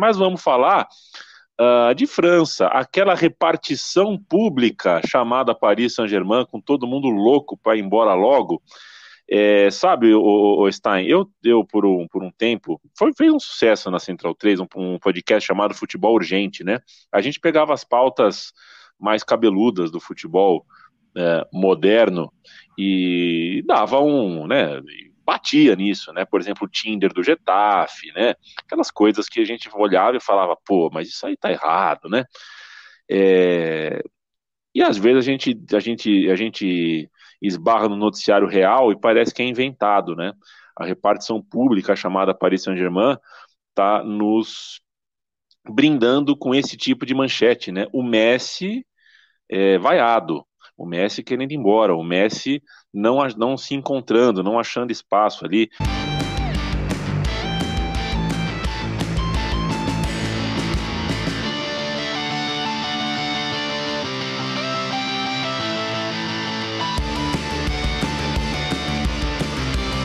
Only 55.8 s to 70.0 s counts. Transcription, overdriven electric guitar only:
55.89 G5
57.28 E5
57.45 G5
57.97 G5
58.15 A5
58.32 G5
58.50 E5
58.67 A5
59.19 C6
59.37 A5
59.54 C6
59.71 A5
59.89 A5
61.46 D5
61.98 E5
62.15 F#5
62.32 F#5
62.66 A5
62.84 F#5
63.16 F#5
63.52 D5
64.57 E5
64.93 G5
65.26 G5
65.44 E5
66.81 B5
66.99 A5
67.16 B5
67.35 A5
67.70 F#5
68.04 A5
68.37 A5
68.54 F#5
69.74 D5

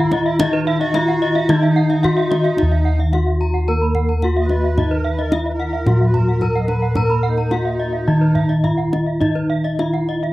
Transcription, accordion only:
0.01 E4
0.12 F#4
0.24 E4
0.38 F#4
0.63 E4 F#4
0.78 F#4
1.54 E4
1.68 D#4
4.40 D#5
4.45 B4
4.94 A#4
5.08 B4
5.20 A#4
5.30 D#5
5.42 B4
5.49 A#4 B4
5.65 A#4
6.05 B4
6.15 A#4
6.29 A#4
6.59 D#5
6.65 B4
7.03 A#4
7.28 D#4

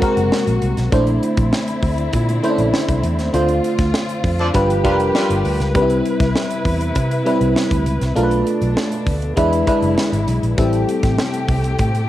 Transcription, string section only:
Already playing: C3 A#3 F#4
0.92 D3 A3 C4 E4
3.33 F4
4.54 F3 G4 B4
5.75 C3 E4
8.16 B2 A3 D4
9.36 D3 G#3 E4
10.58 C3 A3 G4

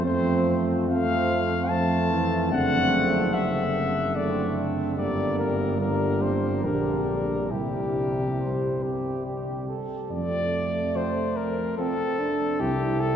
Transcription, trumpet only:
0.05 C5
0.89 F5
1.69 A5
2.52 F#5
3.34 E5
4.16 D5
4.98 D5
5.39 A#4
5.80 A#4
6.22 C5
6.64 A#4
7.51 G4
10.11 D5
10.96 C5
11.37 A#4
11.78 A4
12.60 G4
13.00 A4

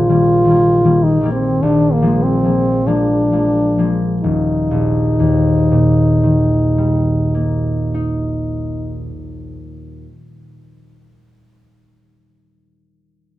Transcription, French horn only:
Already playing: F4
1.04 D#4
1.32 C4
1.63 D4
1.93 A#3
2.23 C4
2.87 D4
4.22 D#4

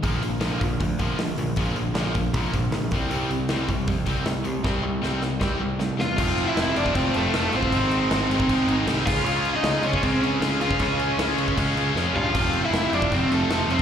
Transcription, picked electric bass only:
0.03 A#1
0.41 A#1
0.61 A#1
0.80 D2
0.99 A#1
1.19 A#1
1.38 A#1
1.56 A#1
1.76 A#1
1.94 A#1
2.33 A#1
2.53 A#1
2.71 A#1
2.91 C2
3.10 C2
3.49 C2
3.68 C2
3.87 F2
4.06 C2
4.26 C2
4.45 C2
4.64 C2
4.83 C2
5.03 C2
5.41 C2
5.61 C2
5.81 C2
6.00 E2
6.17 F1
6.57 F1
6.76 F1
6.95 F1
7.15 F1
7.34 F1
7.53 A1
7.72 G#1
8.11 G#1
8.30 G#1
8.49 G#1
8.68 G#1
8.87 C2
9.06 C#2
9.24 C#2
9.63 C#2
9.82 C#2
10.03 C#2
10.22 C#2
10.41 C#2
10.60 C#2
10.80 C#2
11.18 C#2
11.38 C#2
11.58 C#2
11.76 C#2
11.95 F2
12.14 G2
12.34 F1
12.71 F1
12.91 F1
13.11 F1
13.30 F1
13.49 F1
13.68 F1

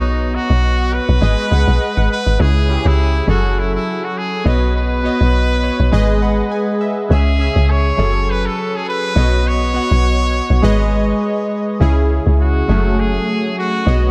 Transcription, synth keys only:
Already playing: B3 F#4 C#5 D#5
1.21 G#3 G#4 B4 D#5
1.50 G#3 G#4 B4 F#5
1.81 D#5
1.97 F#5
2.38 C#3 C#4 E4 G#4
2.68 C#3 C#4 E4 G4
2.77 G#4
3.27 F#3 C#4 G#4 A4
4.44 B3 F#4 C#5 D#5
5.03 B3 F#4 C#5 D#5
5.63 C#5
5.91 G#3 G#4 B4 D#5
6.22 F#5
6.51 G#5
6.81 E5
7.09 C#3 C#4 G#4 E5
7.38 C#3 C#4 G#4 E5
7.97 F#3 C#4 G#4 A4
9.15 B3 F#4 C#5 D#5
9.74 B3 F#4 C#5 F#5
10.62 G#3 G#4 B4 D#5
11.79 C#3 C#4 E4 G#4
12.68 F#3 A3 C#4 G#4
13.86 B3 F#4 C#5 D#5

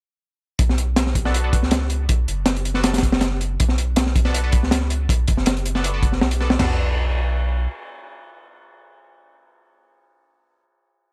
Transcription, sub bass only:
0.59 B1
1.63 C#2
2.09 B1
2.28 F#1
3.60 B1
4.62 C#2
5.09 B1
5.28 F#1
6.22 B1
6.59 B1

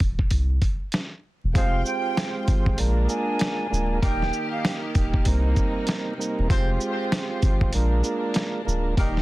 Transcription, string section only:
1.55 G#3 F4 G5
2.80 A#3 D4
4.01 D#3 A#3 G4
5.26 C3 D#4
6.49 G#3 F4 G4
7.72 A#3 D4
8.98 D#3 A#3 G4

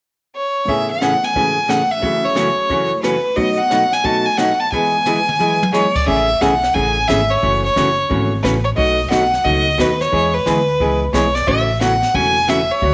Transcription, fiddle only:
0.36 C#5
0.69 E5
0.91 F#5
1.24 G#5
1.69 F#5
1.91 E5
2.25 C#5
3.03 B4
3.36 D#5
3.58 F#5
3.93 G#5
4.05 A5
4.26 G#5
4.37 F#5
4.60 A5
4.72 G#5
5.74 C#5
5.95 D5
6.08 E5
6.41 F#5
6.74 G#5
7.08 E5
7.30 C#5
7.65 C#5
8.43 B4
8.64 C#5
8.76 D#5
9.10 F#5
9.44 D#5
9.80 B4
10.01 C#5
10.34 B4
11.14 C#5
11.35 D5
11.48 E5
11.81 F#5
12.15 G#5
12.49 E5
12.71 C#5

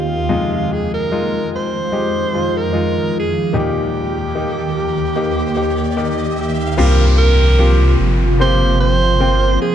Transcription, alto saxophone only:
Already playing: F4
0.73 G#4
0.94 A#4
1.56 C5
2.57 A#4
3.19 G#4
3.59 G4
6.41 G4
6.77 A#4
7.18 A#4
8.41 C5
8.81 C5
9.62 G#4

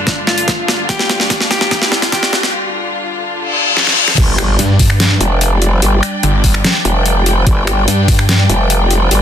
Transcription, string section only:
Already playing: G2 D3 D4 F4
4.18 G3 D4 D5 G5

